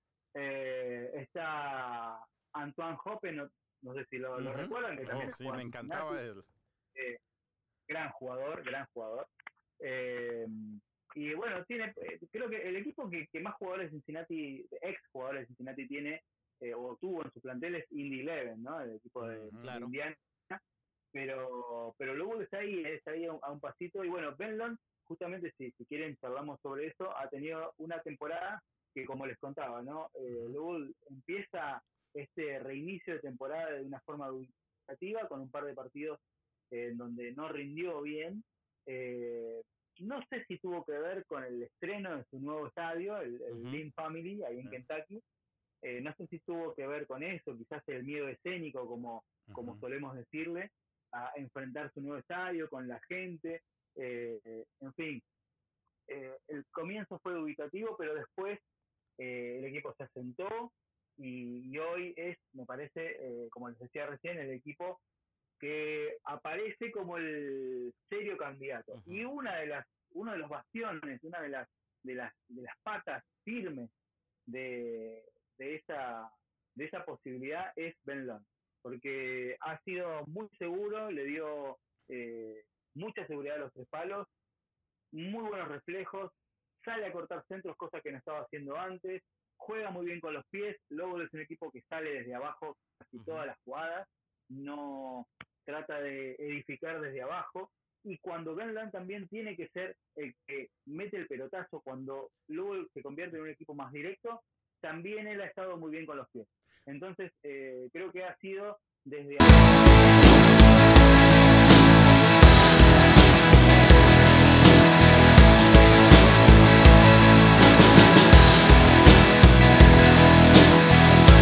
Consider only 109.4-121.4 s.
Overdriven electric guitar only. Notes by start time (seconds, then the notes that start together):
109.48 A2 E3 A3 C#4 E4
110.03 A3 C#4 E4
110.20 A2 E3 A3 C#4 E4
110.39 A3 C#4 E4
110.59 muted overdriven electric guitar stroke
110.77 A3 C#4 E4
111.13 A3 C#4 E4
111.30 E3 A3 C#4 E4
111.67 A2 E3 A3 C#4 E4
111.86 A3 C#4 E4
112.04 E3 A3 C#4 E4
112.23 A3 C#4 E4
112.41 E3 G#3 B3 E4
112.96 G#3 B3 E4
113.13 E3 G#3 B3 E4
113.31 G#3 B3 E4
113.51 muted overdriven electric guitar stroke
113.69 G#3 B3 E4
114.07 G#3 B3 E4
114.25 E3 G#3 B3 E4
114.62 E3 G#3 B3 E4
114.81 G#3 B3 E4
114.99 E3 G#3 B3 E4
115.18 G#3 B3 E4
115.36 A2 E3 A3 C#4 E4
115.91 A3 C#4 E4
116.09 A2 E3 A3 C#4 E4
116.28 A3 C#4 E4
116.47 muted overdriven electric guitar stroke
116.65 A3 C#4 E4
117.03 A3 C#4 E4
117.20 E3 A3 C#4 E4
117.57 A2 E3 A3 C#4 E4
117.75 A3 C#4 E4
117.95 E3 A3 C#4 E4
118.12 A3 C#4 E4
118.32 E3 G#3 B3 E4
118.87 G#3 B3 E4
119.06 E3 G#3 B3 E4
119.24 G#3 B3 E4
119.43 muted overdriven electric guitar stroke
119.61 G#3 B3 E4
119.99 G#3 B3 E4
120.16 E3 G#3 B3 E4
120.52 E3 G#3 B3 E4
120.72 G#3 B3 E4
120.90 E3 G#3 B3 E4
121.08 G#3 B3 E4
121.28 A2 E3 A3 C#4 E4